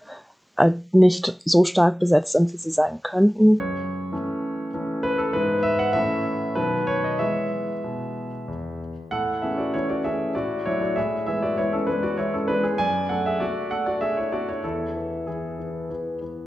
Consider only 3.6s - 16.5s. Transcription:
Already playing: F#2 C#5
4.12 E3 A3 C#4
4.74 E3 A3 C#4
5.03 B4
5.18 A4
5.33 G#2 E3 B3 E4 B4
5.63 E5
5.79 F#5
5.93 A2 E3 A3 C#4 E5
6.55 B2 D#3 F#3 B3 B4
6.87 C#5
7.04 D#5
7.19 E3 G#3 B3 E5
7.84 B2
8.48 E2
9.11 A2 A4 F#5
9.42 E3 A3 C#4 G#4 E5
9.58 F#4 D5
9.74 E3 A3 C#4 E4 C#5
9.89 F#4 D5
10.04 E3 A3 C#4 G#4 E5
10.35 A2 F#4 D5
10.66 F#3 A3 D4 E4 C#5
10.81 F#4 D5
10.96 A2 G#4 E5
11.26 E3 G#3 B3 G#4 E5
11.42 F#4 D5
11.58 E3 G#3 B3 E4 C#5
11.73 C#4 A4
11.87 E3 G#3 B3 D4 B4
12.03 F#4 D5
12.18 E3 G#3 B3 E4 C#5
12.34 C#4 A4
12.48 E3 G#3 B3 D4 B4
12.63 B3 G#4
12.78 F#2 D5 G#5
13.09 A3 D4 A4 F#5
13.26 G#4 E5
13.40 A3 D4 F#4 D5
13.71 A3 D4 A4 F#5
13.86 F#4 D5
14.01 A3 D4 G#4 E5
14.17 E4 C#5
14.32 A3 D4 F#4 D5
14.49 E4 C#5
14.64 E2 E4 A4
14.95 E3 B3
15.27 E3 B3 G#4
15.59 E3 B3
15.90 E3 B3
16.21 E3 B3

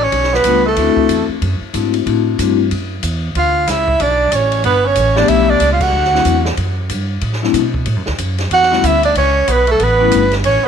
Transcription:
Already playing: A1
0.02 C#4 C#5
0.12 B1, kick, ride
0.23 snare
0.33 B3 B4, snare
0.44 C#2 G3 A3 B3 D4 F4, kick, hi-hat pedal, ride
0.66 A3 A4
0.76 D2 A3 C4 D4 E4 F#4, kick, ride
0.96 muted upright bass stroke, kick
1.09 E2, hi-hat pedal, ride
1.29 muted upright bass stroke
1.42 F#2, kick, ride
1.61 muted upright bass stroke
1.74 G#2 A3 C4 D4 E4 F#4, kick, hi-hat pedal, ride
1.94 ride
2.06 A2 A3 C4 D4 E4 F#4, kick, ride
2.39 G2 A3 C4 D4 E4 F#4, kick, hi-hat pedal, ride
2.71 F#2, kick, ride
3.03 E2, kick, hi-hat pedal, ride
3.35 D2 F4 F5, kick, ride
3.67 C#2 E4 E5, kick, snare, hi-hat pedal, ride
3.88 kick
4.00 B1 D4 D5, kick, ride
4.32 A1 C#4 C#5, kick, hi-hat pedal, ride
4.52 ride
4.64 G1 B3 B4, kick, ride
4.85 C#4 C#5
4.95 A1, kick, hi-hat pedal, ride
5.16 F3 A3 B3 D4 G4 D5, snare
5.28 B1 E4 E5, kick, ride
5.49 D4 D5
5.60 C#2, kick, hi-hat pedal, ride
5.72 F4 F5
5.81 F#4 F#5, kick, crash
5.93 D2
6.05 snare
6.13 F#3 A3 C4 D4 E4, snare
6.25 E2, kick, hi-hat pedal, ride
6.45 snare
6.57 F#2, kick, ride
6.89 G2, kick, hi-hat pedal, ride
7.21 A2, kick, ride
7.33 snare
7.42 F#3 A3 C4 D4 E4, snare
7.54 B2, kick, hi-hat pedal, ride
7.74 kick
7.86 A2, kick, ride
7.96 F#2
8.06 D2, snare
8.18 F#2, kick, hi-hat pedal, ride
8.38 snare, ride
8.50 E2 F#4 F#5, kick, ride
8.62 snare
8.70 G3 A3 B3 C#4 E4, snare
8.83 D2 E4 E5, kick, hi-hat pedal, ride
9.03 D4 D5, ride
9.15 C#2 C#4 C#5, kick, ride
9.48 B1 B3 B4, kick, hi-hat pedal, ride
9.67 A3, ride
9.71 A4
9.80 A1 B3 B4, kick, ride
9.99 G3 A3 B3 C#4 E4
10.12 G1, kick, hi-hat pedal, ride
10.32 snare, ride
10.44 A1 C#4 C#5, kick, ride
10.64 B3, muted upright bass stroke

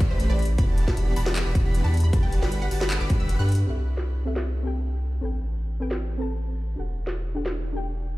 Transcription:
Already playing: A4 B4
0.00 G4, kick, closed hi-hat
0.10 A1 A3 E4 G4 B4 C5 B5 B6
0.20 B4, closed hi-hat
0.30 A1 A3 G4 B4 C5 D5 B5 B6
0.39 G4, closed hi-hat
0.42 closed hi-hat
0.45 E4, closed hi-hat
0.58 E1 E3 B3 G4 D5 F#5 A5 B5 A6, kick, closed hi-hat
0.69 F#4
0.78 E4, closed hi-hat
0.88 E1 E3 B3 D4 G4 D5 F#5 A5 B5 B6, kick, snare
0.97 G4, closed hi-hat
1.07 F#4
1.16 E1 E3 B3 E4 G4 D5 F#5 A5 B5 A6, open hi-hat
1.26 D4, snare
1.36 G4, clap, closed hi-hat
1.46 E1 E3 B3 F#4 G4 D5 F#5 B5 B6
1.55 E4, kick, closed hi-hat
1.65 E1 E3 B3 D4 G4 D5 F#5 B5 B6
1.75 G4, closed hi-hat
1.84 E2 E3 B3 E4 G4 D5 F#5 A5 B5 B6
1.94 E4, closed hi-hat
1.97 closed hi-hat
2.00 D4 B5, closed hi-hat
2.13 G1 G3 G4 A4 B4 F#5 A5 A6, kick, closed hi-hat
2.23 G4 G5
2.32 F#4, closed hi-hat
2.42 G1 G3 D4 G4 B4 F#5 B5 B6, snare
2.52 A4, closed hi-hat
2.62 G4 F#5
2.71 G1 G3 F#4 G4 B4 F#5 A5 A6, open hi-hat
2.81 D4 B5, snare
2.90 A4, clap, closed hi-hat
3.00 G1 G3 G4 B4 F#5 B5 D6 B6
3.10 B4, kick, closed hi-hat
3.20 G1 G3 D4 G4 B4 F#5 B5 E6 B6
3.29 F#4, closed hi-hat
3.39 G2 G3 G4 A4 B4 F#5 B5 F#6 B6
3.49 B4, closed hi-hat
3.52 closed hi-hat
3.55 F#4, closed hi-hat
3.66 C2 C4 G4 A4 E5
3.97 snare
4.25 C4 G4 A4 E5
4.36 snare
4.63 C4 G4 A4
4.67 G5
5.21 A1 C4 A4 B4 G5
5.80 C4 A4 B4 G5
5.91 snare
6.17 C4 A4 B4 A5
6.76 E1 D4 G4 A4 F#5
7.07 snare
7.35 D4 G4 A4 F#5
7.46 snare
7.72 D4 G4 A4
7.76 G5

